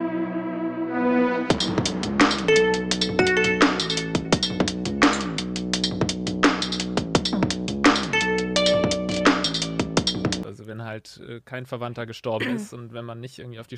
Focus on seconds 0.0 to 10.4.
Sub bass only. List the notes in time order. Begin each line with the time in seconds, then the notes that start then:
1.50 B1
2.03 C#2
2.56 B1
3.09 B1
3.80 A1
4.32 B1
4.86 C#2
5.38 B1
5.91 B1
6.62 B1
7.15 B1
7.68 C#2
8.21 B1
8.74 B1
9.44 A1
9.97 B1